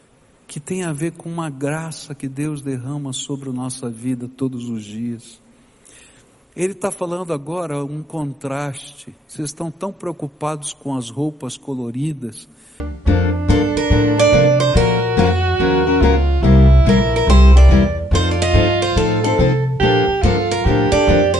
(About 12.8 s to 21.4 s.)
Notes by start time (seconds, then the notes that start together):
Already playing: D4
13.06 F2 D3 F3 A#3 D4 A4
13.48 G2 D3 F3 A#3 D4 A4
13.75 A#4, muted upright bass stroke
13.90 A2 D3 F3 A#3 D4 A4
14.17 A#3 D4 A4 D5
14.32 C3 D3 F3 A#3 D4 A4
14.60 C5
14.74 A#2 F3 A#3 C#4 F#4 A#4
15.17 F2 F3 A#3 C#4 F#4 A#4
15.59 D#2 F3 A#3 C#4 F#4 A#4
15.87 C#4 F#4 A#4
16.00 C#2 F3 A#3 C#4 F4 F#4 A#4
16.42 C2 C3 G3 A#3 E4 G4
16.85 A#1 C3 G3 A#3 E4 G4 A#4
17.16 A#4
17.27 C2 C3 G3 A#3 E4 G4 C5
17.56 A#3 E4 G4 D5
17.69 E2 C3 G3 A#3 E4 G4
18.11 F2 F3 C4 D#4 F4 A4 C5
18.31 D5
18.42 D#5
18.53 G2 F3 C4 D#4 A4
18.82 C5
18.96 A2 F3 C4 D#4 A4
19.24 C4 D#4 A4
19.38 C3 F3 C4 D#4 A4
19.80 A#2 D3 F3 A#3 D4 G4 A4
20.08 muted upright bass stroke
20.22 G2 D3 F3 A#3 D4 F4 A4
20.51 A#4
20.65 A2 D3 F3 A#3 D4 G4 A4
20.92 A#3 D4 A4 D5, muted upright bass stroke
21.07 F2 D3 F3 A#3 D4 A4
21.34 C5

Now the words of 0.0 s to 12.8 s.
que tem a ver com uma graça que Deus derrama sobre a nossa vida todos os dias. Ele está falando agora um contraste. Vocês estão tão preocupados com as roupas coloridas,